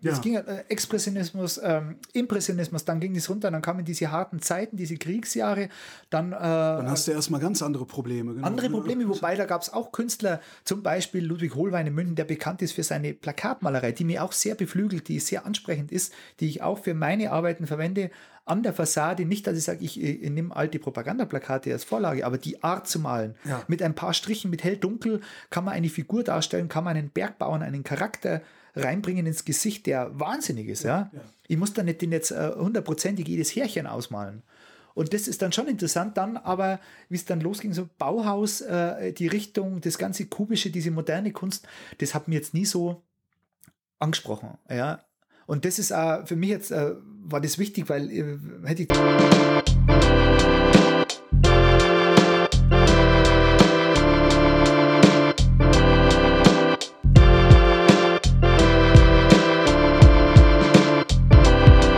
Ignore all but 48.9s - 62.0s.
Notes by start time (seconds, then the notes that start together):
Already playing: D3 D4 E4 F4 C5
48.94 closed hi-hat
49.19 snare
49.32 snare, closed hi-hat
49.67 F1, closed hi-hat
49.88 D3 D4 E4 F4 C5
50.01 E1 E3 C4 D4 G4 B4, closed hi-hat
50.38 D1, closed hi-hat
50.73 snare, closed hi-hat
51.10 closed hi-hat
51.32 F#1
51.44 F1 F3 F4 G4 A4 D5, closed hi-hat
51.80 closed hi-hat
52.17 snare, closed hi-hat
52.52 F1, closed hi-hat
52.71 F3 F4 G4 A4 D5
52.86 E1 E3 E4 G4 B4 C5 D5, snare, closed hi-hat
53.24 E1, closed hi-hat
53.59 snare, closed hi-hat
53.94 D1 D3 D4 E4 F4 C5, closed hi-hat
54.29 D3 D4 E4 F4 C5, closed hi-hat
54.66 closed hi-hat
55.03 snare, closed hi-hat
55.38 F1, closed hi-hat
55.60 D3 D4 E4 F4 C5
55.73 E1 E3 C4 D4 G4 B4, closed hi-hat
56.10 D1, closed hi-hat
56.45 snare, closed hi-hat
56.81 closed hi-hat
57.04 F#1
57.15 F1 F3 F4 G4 A4 D5, kick, closed hi-hat
57.50 kick, closed hi-hat
57.88 snare, closed hi-hat
58.24 F1, closed hi-hat
58.42 F3 F4 G4 A4 D5
58.57 E1 E3 E4 G4 B4 C5 D5, snare, closed hi-hat
58.95 E1, kick, closed hi-hat
59.30 snare, closed hi-hat
59.66 D1 D3 D4 E4 F4 C5, closed hi-hat
60.00 D3 D4 E4 F4 C5, kick, closed hi-hat
60.36 kick, closed hi-hat
60.61 snare
60.74 snare, closed hi-hat
61.09 F1, closed hi-hat
61.31 D3 D4 E4 F4 C5, kick
61.44 E1 E3 C4 D4 G4 B4, closed hi-hat
61.67 kick
61.81 D1, closed hi-hat